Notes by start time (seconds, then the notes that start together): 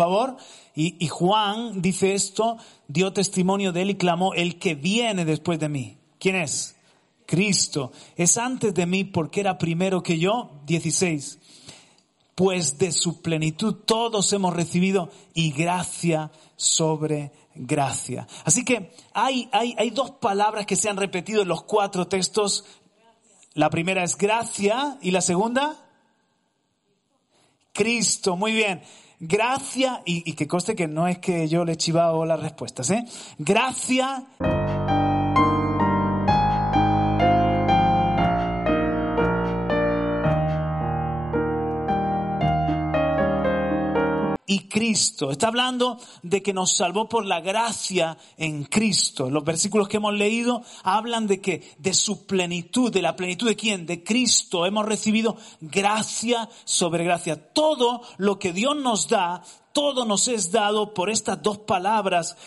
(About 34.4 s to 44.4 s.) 34.44 G1 D#5
34.88 G2 G5
35.36 A#3 D#4 C6
35.80 G3 A#5
36.28 G#1 G#5
36.73 G#2 G5
37.19 C4 F4 F5
37.68 F3 G5
38.18 A#1 F5
38.66 A#3 D#4 D#5
39.17 A#1 A#4
39.70 A#3 D4 D5
40.24 D#2 D#5
40.81 A#2
41.33 A#3 D#4 A#4
41.88 G3 G5
42.41 D#2 F5
42.68 D#4
42.94 C#4 D#5
43.18 G3 C#5
43.44 C5
43.71 D#4
43.95 C#4 A#4
44.22 G3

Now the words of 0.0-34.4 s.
favor. Y, y Juan dice esto, dio testimonio de él y clamó, el que viene después de mí. ¿Quién es? Cristo. Es antes de mí porque era primero que yo. 16. Pues de su plenitud todos hemos recibido y gracia sobre gracia. Así que hay, hay, hay dos palabras que se han repetido en los cuatro textos. La primera es gracia y la segunda Cristo, muy bien. Gracia, y, que conste que no es que yo le he chivado las respuestas, ¿eh? Gracia